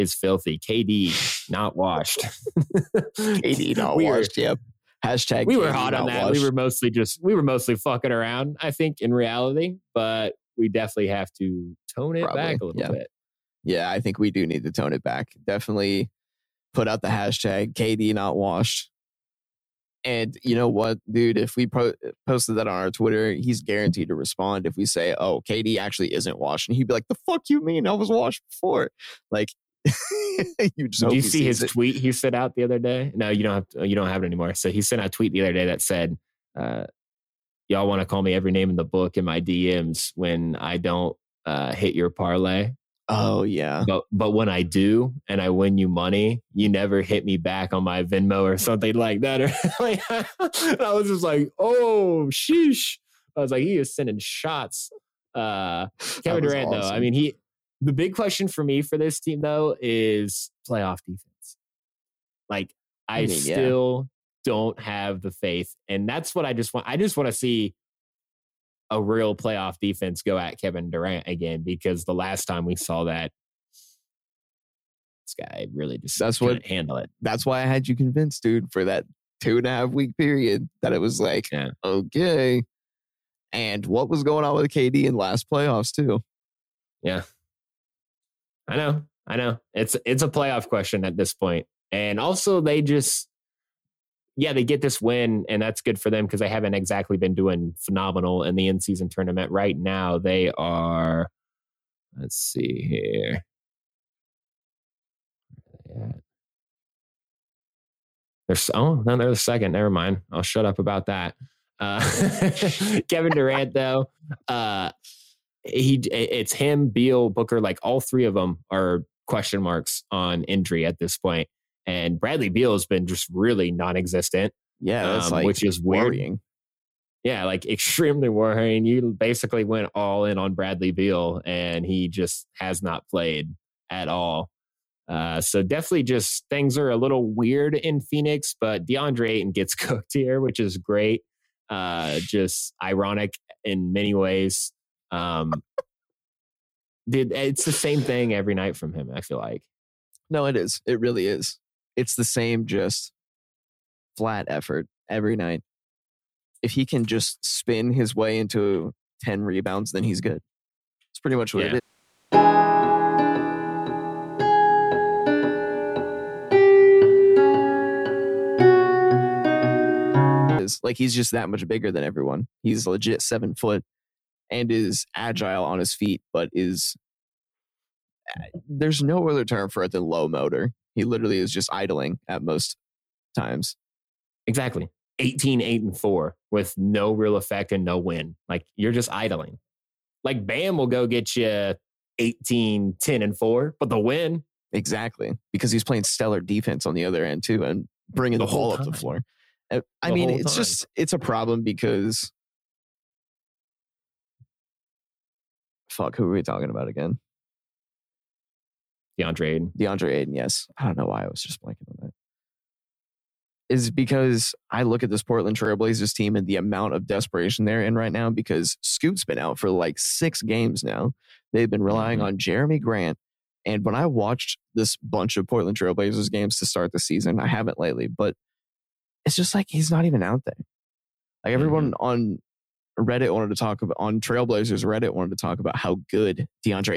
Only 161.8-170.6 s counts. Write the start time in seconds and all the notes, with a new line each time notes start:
162.32 E2 E3 G#3 D4 G#4
162.83 E2
163.18 D4
163.35 E2
163.86 E2
164.39 E2 G#4
164.91 E2
165.26 D4
165.43 E2
165.96 E2
166.51 A2 G4
167.02 A2
167.36 C#4
167.54 A2
168.05 A2
168.58 B2 F#4
169.11 B2
169.44 D#4
169.63 B2
170.14 C#3
170.49 D#3